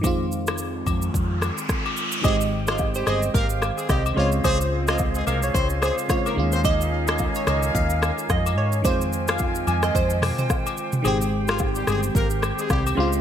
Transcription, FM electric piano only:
X:1
M:4/4
L:1/8
Q:"Swing 16ths" 1/4=109
K:Ab
V:1 name="FM electric piano"
[E,A,CF]8 | [E,A,CG]6- [E,A,CG] [D,A,CF]- | [D,A,CF]6 [D,A,CF] [E,A,DF]- | [E,A,DF]6- [E,A,DF] z |
[E,A,CF]8 | [E,A,CG]6- [E,A,CG] [D,A,CF] |]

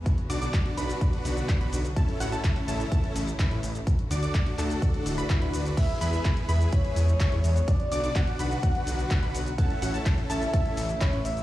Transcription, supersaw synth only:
X:1
M:4/4
L:1/16
Q:1/4=126
K:A
V:1 name="Supersaw synth"
z2 [DFd] [DFd] [DFd]2 [DFB]6- [DFB] [DFB]2 z | [CEA]2 [CEF] [CEA] [CEA]2 [CEA]2 [CEA]2 z2 [CEB]2 z2 | z2 [DFd] [DFd] [DFd]2 [DFA]4- [DFA] [DFB]2 [DFB]3 | [EGB]2 [EGB] [EGB] [EGB]2 [EGB]2 [EGB]2 z2 [EGc]2 z2 |
z2 [DFd] [DFd] [DFd]2 [DFB]6- [DFB] [DFB]2 z | [CEA]2 [CEF] [CEA] [CEA]2 [CEA]2 [CEA]2 z2 [CEB]2 z2 |]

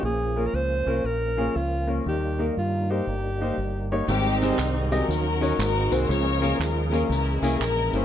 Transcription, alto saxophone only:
X:1
M:4/4
L:1/16
Q:"Swing" 1/4=119
K:Ab
V:1 name="Alto saxophone"
A3 B c4 B4 F4 | G3 z F2 G8 z2 | z16 | z16 |]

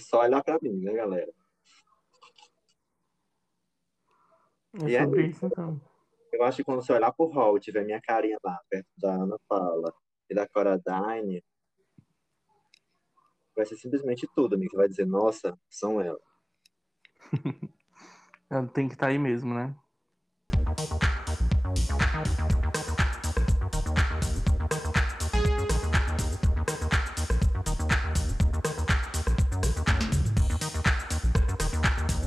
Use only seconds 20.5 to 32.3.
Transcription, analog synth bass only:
X:1
M:4/4
L:1/16
Q:"Swing 16ths" 1/4=122
K:Ebm
V:1 name="Analog synth bass" clef=bass
E,,, z6 B,,, z2 B,,, z3 E,, z | E,,, z6 B,,, G,,, z E,,, z3 B,,, E,,, | E,,, z6 B,,, z2 B,,, z3 E,, z | E,,, z6 B,,, G,,, z E,,, z3 B,,, E,,, |
E,,, z6 B,,, z2 B,,, z3 E,, z | E,,, z6 B,,, G,,, z E,,, z3 B,,, E,,, |]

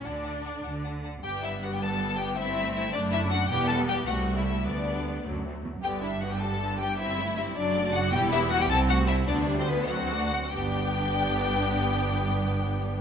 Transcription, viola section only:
X:1
M:6/8
L:1/8
Q:3/8=103
K:D
V:1 name="Viola section"
D4- D z | [K:G] [G,B,]6 | [A,C]3 [A,D]3 | [G,B,]3 [G,A,]3 |
[G,B,]3 [F,A,]2 z | [D,B,] [G,D] [D,B,] [G,D] [D,B,] [G,D] | [G,C] [A,E] [G,C] [F,D] [A,F] [F,D] | [G,E] [B,G] [G,E] [CE] [A,C] [CE] |
[D,B,] [G,D] [D,B,] [F,C] [A,D] [F,C] | [B,D]6- | [B,D]6 |]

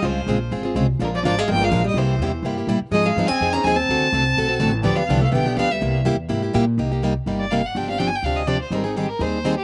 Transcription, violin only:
X:1
M:4/4
L:1/8
Q:"Swing" 1/4=249
K:Cphr
V:1 name="Violin"
c4 z4 | B =d d f g f2 e | c4 z4 | e f2 a2 b a =a- |
=a6- a z | =d f2 f g2 f =e- | =e z6 z | [K:Cm] z4 z d f ^f |
g f (3g a g f e d c | B E G B c3 G |]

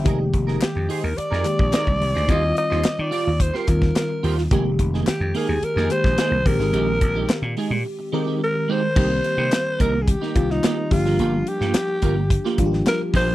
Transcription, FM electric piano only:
X:1
M:4/4
L:1/16
Q:1/4=108
K:Cm
V:1 name="FM electric piano"
g z12 z3 | z16 | z16 | z16 |
z16 | z16 |]
V:2 name="FM electric piano"
[E,A,B,G]8 z2 [E,A,B,G]6 | [E,G,C=EF]8 z2 [_E,G,CF]6 | [E,A,B,G]8 z2 [E,A,B,G]4 [E,A,CG]2- | [E,A,CG]6 z4 [E,A,CB]6 |
[E,G,B,CG]8 z2 [E,G,B,CF]4 [F,G,B,DG]2- | [F,G,B,DG]6 z4 [F,G,B,DFG]6 |]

